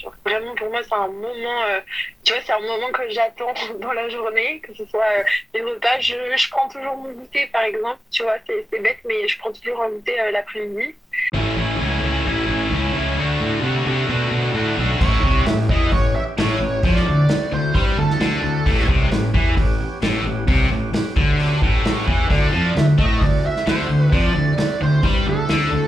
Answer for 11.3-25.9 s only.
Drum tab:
CC |----------------|----------------|x---------------|----------------|
HH |----------------|----------------|----o---o---o---|o---o---o---o---|
SD |----------------|----------------|----o-------o---|-o--o------oo---|
BD |----------------|----------------|o-o---o-o-------|o-------o-------|

CC |----------------|----------------|----------------|----------------|
HH |o---o---o---o---|o---o---o---o---|o---o---o---o---|o---o---o---o---|
SD |-o--o-------o---|----o-------o---|----o------oo---|----o-------o---|
BD |o-o---o-o-------|o-----o---o---o-|o-----o-o-------|o-------o-------|